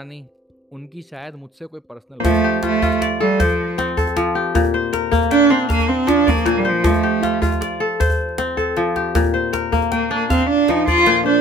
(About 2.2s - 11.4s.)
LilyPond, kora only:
<<
  \new Staff \with { instrumentName = "Kora" } { \time 12/8 \key f \major \tempo 4. = 104 c''8 g'8 f'4 d''4 c''4. a'4 g'8~ | g'8 c''8 bes'4 g''4 f''4. d''4 c''8~ | c''8 g'8 f'4 d''4 c''4. a'4 g'8~ | g'8 c''8 bes'4 g''4 f''4. d''4 c''8 | }
  \new Staff \with { instrumentName = "Kora" } { \clef bass \time 12/8 \key f \major f4 r8 f'4 a'4 r8 c'4 f4 | bes,4 r8 bes4 d'4 r8 f4 bes,4 | f4 r8 f'4 a'4 r8 c'4 f4 | bes,4 r8 bes4 d'4 r8 f4 bes,4 | }
>>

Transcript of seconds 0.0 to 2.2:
नहीं उनकी शायद मुझसे कोई पर्सनल